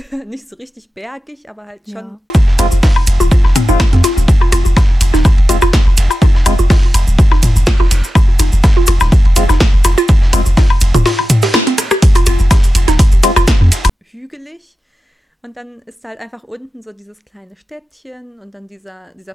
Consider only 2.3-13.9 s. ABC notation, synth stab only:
X:1
M:4/4
L:1/16
Q:"Swing 16ths" 1/4=124
K:Fm
V:1 name="Synth stab"
z2 [A,CF] z8 [A,CF] z4 | z8 z2 [A,CF] z4 z | z2 [A,CF] z12 z | z8 z2 [A,CF] z4 z |
z2 [A,CF] z12 z | z8 z2 [A,CF] z4 z |]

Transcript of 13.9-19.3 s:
hügelig. Und dann ist da halt einfach unten so dieses kleine Städtchen und dann dieser, dieser